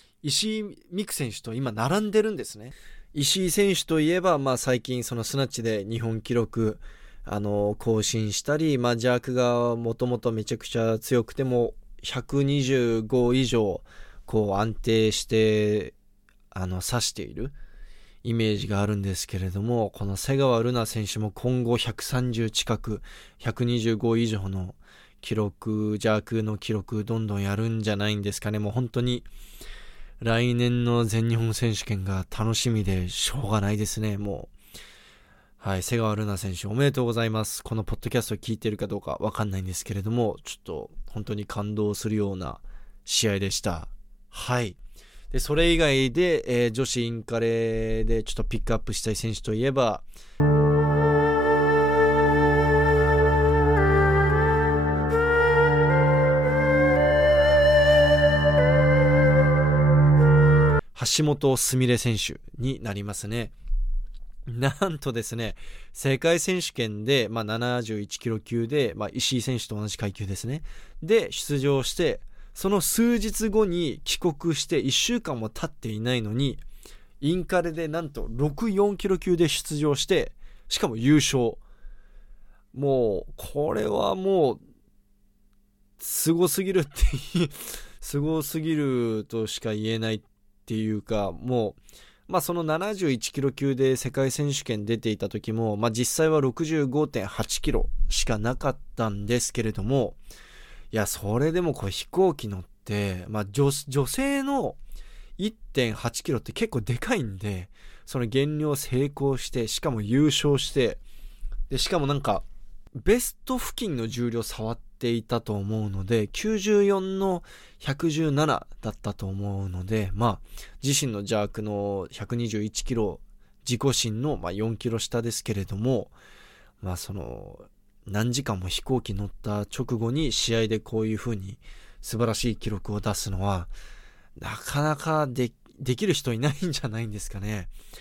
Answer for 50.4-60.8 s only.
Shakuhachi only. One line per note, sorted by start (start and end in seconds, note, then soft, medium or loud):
50.40 53.78 A4 loud
53.77 54.32 G4 medium
54.30 54.83 A4 loud
55.10 55.91 A#4 loud
55.90 56.42 C5 medium
56.42 56.98 C5 medium
56.96 58.59 D5 loud
58.58 59.91 C5 loud
60.18 60.71 A#4 medium
60.70 60.79 A4 medium